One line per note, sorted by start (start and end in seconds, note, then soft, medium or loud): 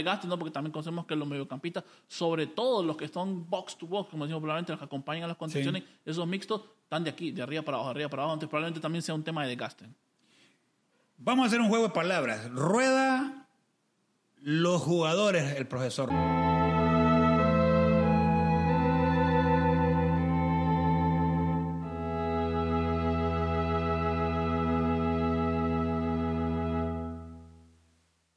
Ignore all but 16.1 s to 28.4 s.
16.14 21.49 E2 soft
16.14 16.74 C4 soft
16.14 17.40 A4 soft
16.14 18.03 E5 medium
16.75 17.40 B3 soft
17.38 18.69 A3 soft
17.38 18.05 C5 soft
18.04 20.18 B4 soft
18.04 18.71 G#5 soft
18.69 20.13 C4 soft
18.69 20.16 A5 soft
20.16 21.50 C4 soft
20.16 21.53 A4 soft
21.86 26.77 E2 soft
21.86 26.75 B3 soft
21.86 26.77 G#4 soft
21.86 26.76 E5 soft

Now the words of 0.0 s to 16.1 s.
desgaste, ¿no? Porque también conocemos que los mediocampistas, sobre todo los que son box to box, como decimos probablemente, los que acompañan a las condiciones, esos mixtos, están de aquí, de arriba para abajo, de arriba para abajo. Entonces, probablemente también sea un tema de desgaste. Vamos a hacer un juego de palabras. Rueda los jugadores, el profesor